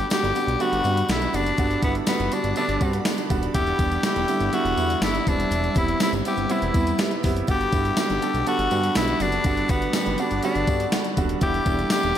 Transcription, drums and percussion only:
0.10 snare, closed hi-hat, tambourine
0.24 closed hi-hat
0.35 closed hi-hat, tambourine
0.48 closed hi-hat
0.60 closed hi-hat, tambourine
0.73 closed hi-hat
0.84 closed hi-hat, tambourine
0.97 closed hi-hat
1.09 snare, closed hi-hat, tambourine
1.21 closed hi-hat, tambourine
1.33 closed hi-hat, tambourine
1.46 closed hi-hat
1.57 kick, closed hi-hat, tambourine
1.71 closed hi-hat
1.82 kick, closed hi-hat, tambourine
1.95 closed hi-hat
2.06 snare, closed hi-hat, tambourine
2.20 closed hi-hat
2.32 closed hi-hat, tambourine
2.44 closed hi-hat, tambourine
2.56 closed hi-hat, tambourine
2.69 closed hi-hat
2.81 kick, closed hi-hat, tambourine
2.93 closed hi-hat
3.05 snare, closed hi-hat, tambourine
3.18 closed hi-hat
3.30 kick, closed hi-hat, tambourine
3.43 closed hi-hat
3.54 kick, closed hi-hat, tambourine
3.67 closed hi-hat
3.78 kick, closed hi-hat, tambourine
3.91 closed hi-hat, tambourine
4.03 snare, closed hi-hat, tambourine
4.16 closed hi-hat
4.28 closed hi-hat, tambourine
4.40 closed hi-hat, tambourine
4.53 closed hi-hat, tambourine
4.65 closed hi-hat
4.77 closed hi-hat, tambourine
4.90 closed hi-hat, tambourine
5.02 snare, closed hi-hat, tambourine
5.14 closed hi-hat, tambourine
5.27 kick, closed hi-hat, tambourine
5.40 closed hi-hat
5.51 closed hi-hat, tambourine
5.64 closed hi-hat
5.75 kick, closed hi-hat, tambourine
5.88 closed hi-hat
6.00 snare, closed hi-hat, tambourine
6.13 closed hi-hat
6.25 closed hi-hat, tambourine
6.37 closed hi-hat, tambourine
6.50 closed hi-hat, tambourine
6.62 closed hi-hat
6.74 kick, closed hi-hat, tambourine
6.87 closed hi-hat, tambourine
6.98 snare, closed hi-hat, tambourine
7.11 closed hi-hat
7.23 kick, open hi-hat, tambourine
7.36 closed hi-hat
7.47 kick, closed hi-hat, tambourine
7.61 closed hi-hat
7.72 kick, closed hi-hat, tambourine
7.85 closed hi-hat, tambourine
7.97 snare, closed hi-hat, tambourine
8.10 closed hi-hat
8.22 closed hi-hat, tambourine
8.34 closed hi-hat, tambourine
8.47 closed hi-hat, tambourine
8.59 closed hi-hat
8.71 closed hi-hat, tambourine
8.83 closed hi-hat, tambourine
8.95 snare, closed hi-hat, tambourine
9.08 closed hi-hat
9.20 closed hi-hat, tambourine
9.32 closed hi-hat
9.44 kick, closed hi-hat, tambourine
9.57 closed hi-hat
9.68 kick, closed hi-hat, tambourine
9.82 closed hi-hat
9.93 snare, closed hi-hat, tambourine
10.06 closed hi-hat
10.18 closed hi-hat, tambourine
10.30 closed hi-hat, tambourine
10.43 closed hi-hat, tambourine
10.55 closed hi-hat
10.67 kick, closed hi-hat, tambourine
10.80 closed hi-hat, tambourine
10.92 snare, closed hi-hat, tambourine
11.04 closed hi-hat, tambourine
11.17 kick, closed hi-hat, tambourine
11.29 closed hi-hat
11.41 kick, closed hi-hat, tambourine
11.54 closed hi-hat
11.65 kick, closed hi-hat, tambourine
11.79 closed hi-hat, tambourine
11.90 snare, closed hi-hat, tambourine
12.03 closed hi-hat

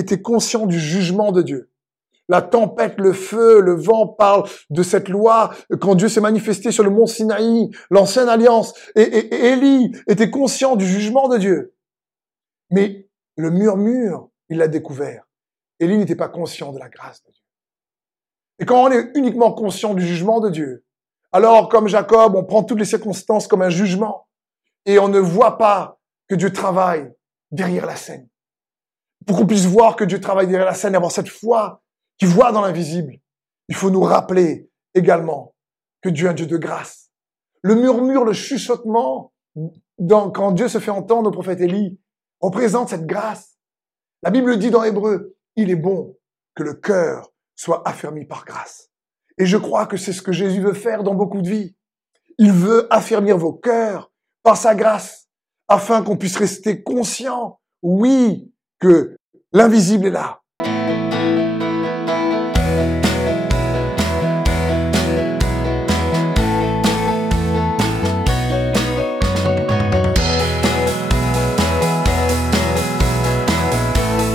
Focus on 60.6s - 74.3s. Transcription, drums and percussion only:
62.55 kick, open hi-hat
63.03 snare, open hi-hat
63.51 kick, open hi-hat
63.98 snare, open hi-hat
64.46 kick, open hi-hat
64.93 snare, open hi-hat
65.41 kick, open hi-hat
65.88 snare, open hi-hat
66.13 snare
66.36 kick, open hi-hat
66.84 snare, open hi-hat
67.31 kick, open hi-hat
67.79 snare, open hi-hat
68.04 snare
68.27 kick, open hi-hat
68.75 snare, open hi-hat
69.22 kick, snare
69.35 snare
69.46 high tom
69.57 high tom
69.69 mid tom
69.80 mid tom
69.92 floor tom
70.04 floor tom
70.15 kick, crash
70.39 open hi-hat
70.63 snare, open hi-hat
70.87 open hi-hat
71.11 kick, open hi-hat
71.34 open hi-hat
71.58 snare, open hi-hat
71.82 open hi-hat
72.06 kick, open hi-hat
72.29 open hi-hat
72.52 snare, open hi-hat
72.77 open hi-hat
73.00 kick, open hi-hat
73.24 open hi-hat
73.48 snare, open hi-hat
73.72 open hi-hat
73.95 kick, open hi-hat
74.19 open hi-hat

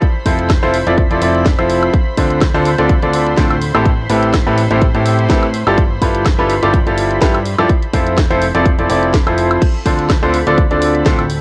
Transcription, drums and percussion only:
0.02 kick, closed hi-hat
0.26 kick, open hi-hat
0.39 closed hi-hat
0.50 kick, snare, closed hi-hat, high woodblock
0.74 open hi-hat
0.87 closed hi-hat
0.98 kick, closed hi-hat
1.11 closed hi-hat
1.22 open hi-hat
1.35 closed hi-hat
1.46 kick, snare, closed hi-hat
1.59 closed hi-hat, high woodblock
1.70 open hi-hat
1.83 closed hi-hat, high woodblock
1.94 kick, closed hi-hat
2.18 kick, open hi-hat
2.31 closed hi-hat
2.42 kick, snare, closed hi-hat, high woodblock
2.66 open hi-hat
2.79 closed hi-hat
2.90 kick, closed hi-hat
3.03 closed hi-hat
3.14 open hi-hat
3.27 closed hi-hat
3.38 kick, snare, closed hi-hat
3.51 closed hi-hat, high woodblock
3.62 open hi-hat
3.75 closed hi-hat, high woodblock
3.86 kick, closed hi-hat
4.10 open hi-hat
4.23 closed hi-hat
4.34 kick, snare, closed hi-hat, high woodblock
4.58 open hi-hat
4.71 closed hi-hat
4.82 kick, closed hi-hat
4.95 closed hi-hat
5.06 open hi-hat
5.19 closed hi-hat
5.30 kick, snare, closed hi-hat
5.43 closed hi-hat, high woodblock
5.54 open hi-hat
5.67 closed hi-hat, high woodblock
5.78 kick, closed hi-hat
6.02 kick, open hi-hat
6.15 closed hi-hat
6.26 kick, snare, closed hi-hat, high woodblock
6.50 open hi-hat
6.63 closed hi-hat
6.74 kick, closed hi-hat
6.87 closed hi-hat
6.98 open hi-hat
7.11 closed hi-hat
7.22 kick, snare, closed hi-hat
7.35 closed hi-hat, high woodblock
7.46 open hi-hat
7.59 closed hi-hat, high woodblock
7.70 kick, closed hi-hat
7.83 closed hi-hat
7.94 kick, open hi-hat
8.07 closed hi-hat
8.18 kick, snare, closed hi-hat, high woodblock
8.31 closed hi-hat
8.42 open hi-hat
8.55 closed hi-hat
8.66 kick, closed hi-hat
8.79 closed hi-hat
8.90 open hi-hat
9.03 closed hi-hat
9.14 kick, snare, closed hi-hat
9.27 closed hi-hat, high woodblock
9.38 open hi-hat
9.51 closed hi-hat, high woodblock
9.62 kick, closed hi-hat, crash
9.86 kick, open hi-hat
9.99 closed hi-hat
10.10 kick, snare, closed hi-hat, high woodblock
10.34 open hi-hat
10.47 closed hi-hat
10.58 kick, closed hi-hat
10.71 closed hi-hat
10.82 open hi-hat
10.95 closed hi-hat
11.06 kick, snare, closed hi-hat
11.19 closed hi-hat, high woodblock
11.30 open hi-hat

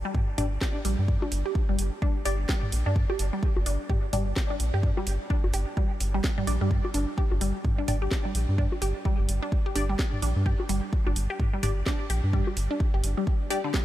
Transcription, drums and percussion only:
0.15 kick, mid tom
0.38 mid tom, open hi-hat
0.61 kick, snare
0.85 open hi-hat
1.08 kick
1.22 low bongo
1.32 open hi-hat
1.55 kick
1.79 open hi-hat
2.02 kick
2.25 open hi-hat
2.49 kick, snare
2.63 mid tom
2.72 open hi-hat
2.96 kick
3.10 low bongo
3.19 open hi-hat
3.43 kick
3.57 low bongo
3.66 open hi-hat
3.90 kick, mid tom
4.13 mid tom, open hi-hat
4.36 kick, snare
4.60 open hi-hat
4.83 kick
4.97 low bongo
5.07 open hi-hat
5.30 kick
5.44 low bongo
5.54 open hi-hat
5.77 kick
6.00 open hi-hat
6.24 kick, snare
6.38 mid tom
6.47 open hi-hat
6.71 kick
6.85 low bongo
6.94 open hi-hat
7.18 kick
7.32 low bongo
7.41 open hi-hat
7.65 kick, mid tom
7.88 mid tom, open hi-hat
8.11 kick, snare
8.35 open hi-hat
8.58 kick
8.72 low bongo
8.82 open hi-hat
9.05 kick
9.29 open hi-hat
9.52 kick
9.76 open hi-hat
9.99 kick, snare
10.13 mid tom
10.22 open hi-hat
10.46 kick
10.60 low bongo
10.69 open hi-hat
10.93 kick
11.07 low bongo
11.16 open hi-hat
11.40 kick, mid tom
11.63 mid tom, open hi-hat
11.86 kick, snare
12.10 open hi-hat
12.33 kick
12.47 low bongo
12.57 open hi-hat
12.80 kick
13.04 open hi-hat
13.27 kick
13.50 open hi-hat
13.74 kick, snare

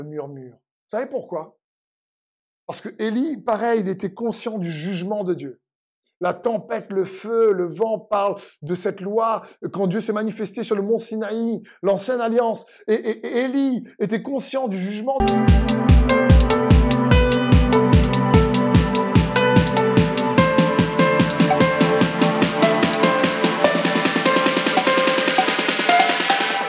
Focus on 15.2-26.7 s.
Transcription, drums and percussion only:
15.28 closed hi-hat
15.48 kick, snare
15.69 closed hi-hat
15.89 kick, snare
16.09 closed hi-hat
16.30 kick, snare
16.40 closed hi-hat
16.50 closed hi-hat
16.70 kick, snare
16.91 closed hi-hat
17.11 kick, snare
17.32 closed hi-hat
17.52 kick, snare
17.73 closed hi-hat
17.93 kick, snare
18.04 closed hi-hat
18.13 closed hi-hat
18.34 kick, snare
18.54 closed hi-hat
18.75 kick, snare
18.95 closed hi-hat
19.15 kick, snare
19.36 closed hi-hat
19.56 kick, snare
19.67 closed hi-hat
19.77 closed hi-hat
19.97 kick, snare
20.17 closed hi-hat
20.38 kick, snare
20.58 snare, closed hi-hat
20.79 kick, snare
20.99 snare, closed hi-hat
21.20 kick, snare
21.30 closed hi-hat
21.40 snare, closed hi-hat
21.51 low woodblock
21.60 kick, snare
21.81 snare, closed hi-hat
22.01 kick, snare
22.22 snare, closed hi-hat
22.42 kick, snare
22.62 snare, closed hi-hat
22.83 kick, snare
22.93 closed hi-hat
23.03 snare, closed hi-hat
23.24 kick, snare
23.44 snare, closed hi-hat
23.64 kick, snare
23.75 snare
23.85 snare, closed hi-hat
23.95 snare
24.05 kick, snare
24.16 snare
24.26 snare, closed hi-hat
24.36 snare
24.46 kick, snare
24.57 snare, closed hi-hat
24.66 snare, closed hi-hat
24.77 snare, low woodblock
24.87 kick, snare
24.97 snare
25.07 snare, closed hi-hat
25.18 snare
25.28 kick, snare
25.38 snare, low woodblock
25.48 snare, closed hi-hat
25.59 snare
25.68 kick, snare
25.79 snare
25.89 snare, closed hi-hat
25.99 snare, low woodblock
26.09 kick, snare
26.20 snare, closed hi-hat
26.30 snare, closed hi-hat
26.40 snare
26.50 snare
26.61 high tom

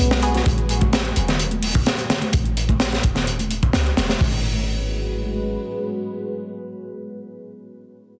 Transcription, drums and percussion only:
0.11 snare, closed hi-hat
0.23 closed hi-hat
0.35 snare, closed hi-hat, high conga
0.46 kick, closed hi-hat
0.48 closed hi-hat
0.58 closed hi-hat
0.69 closed hi-hat
0.81 kick, closed hi-hat, high conga
0.93 snare, closed hi-hat
1.05 closed hi-hat
1.16 closed hi-hat
1.28 snare, closed hi-hat, low conga
1.40 closed hi-hat
1.51 closed hi-hat, high conga
1.63 closed hi-hat, open hi-hat
1.75 kick, closed hi-hat
1.86 snare, closed hi-hat
1.98 closed hi-hat
2.10 snare, closed hi-hat, low conga
2.21 closed hi-hat, high conga
2.33 kick, closed hi-hat
2.45 closed hi-hat
2.57 closed hi-hat
2.69 kick, closed hi-hat, high conga
2.80 snare, closed hi-hat
2.92 snare, closed hi-hat
3.03 kick, closed hi-hat
3.15 snare, closed hi-hat, low conga
3.27 closed hi-hat
3.39 closed hi-hat, high conga
3.51 closed hi-hat
3.63 kick, closed hi-hat
3.73 snare, closed hi-hat
3.86 closed hi-hat
3.97 snare, closed hi-hat, high conga
4.09 snare, closed hi-hat, high conga
4.21 kick, open hi-hat

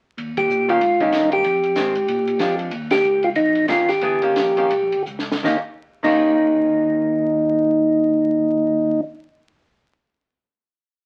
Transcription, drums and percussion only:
0.18 kick, ride
0.37 kick, ride
0.50 hi-hat pedal
0.69 ride
0.81 kick, ride
1.00 kick, ride
1.12 kick, snare, hi-hat pedal, ride
1.32 ride
1.44 kick, ride
1.63 ride
1.76 kick, snare, hi-hat pedal, ride
1.95 ride
2.08 kick, ride
2.27 ride
2.39 kick, snare, hi-hat pedal, ride
2.59 ride
2.71 kick, ride
2.91 snare, ride
3.03 hi-hat pedal
3.23 ride
3.35 kick, ride
3.55 ride
3.68 kick, snare, hi-hat pedal, ride
3.88 snare, ride
4.01 kick, ride
4.22 ride
4.36 kick, snare, hi-hat pedal, ride
4.57 ride
4.70 kick, ride
4.92 ride
5.06 hi-hat pedal
5.19 snare
5.32 snare
5.44 kick, snare
6.04 kick, crash

